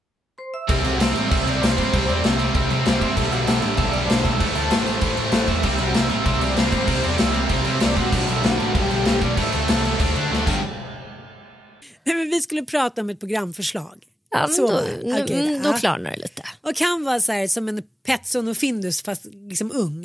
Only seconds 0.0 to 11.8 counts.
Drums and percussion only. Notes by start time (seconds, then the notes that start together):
0.69 kick, crash
0.85 crash
1.00 snare, crash
1.15 crash
1.31 kick, crash
1.47 crash
1.63 snare, crash
1.78 kick, crash
1.93 kick, crash
2.09 crash
2.24 snare, crash
2.39 crash
2.54 kick, crash
2.70 crash
2.86 snare, crash
3.01 kick, crash
3.17 kick, crash
3.32 crash
3.47 snare, crash
3.62 crash
3.77 kick, crash
3.93 crash
4.10 snare, crash
4.25 kick, crash
4.40 kick, crash
4.55 crash
4.71 snare, crash
4.87 crash
5.01 kick, crash
5.17 crash
5.32 snare, crash
5.48 kick, crash
5.63 kick, crash
5.78 crash
5.94 snare, crash
6.10 crash
6.26 kick, crash
6.41 crash
6.57 snare, crash
6.72 kick, crash
6.87 kick, crash
7.04 crash
7.18 snare, crash
7.34 crash
7.49 kick, crash
7.65 crash
7.80 snare, crash
7.97 kick, crash
8.13 kick, crash
8.28 crash
8.44 snare, crash
8.60 crash
8.75 kick, crash
8.91 crash
9.05 snare, crash
9.21 kick, crash
9.37 kick, crash
9.52 crash
9.68 snare, crash
9.85 crash
10.00 kick, crash
10.16 crash
10.33 snare
10.47 kick, crash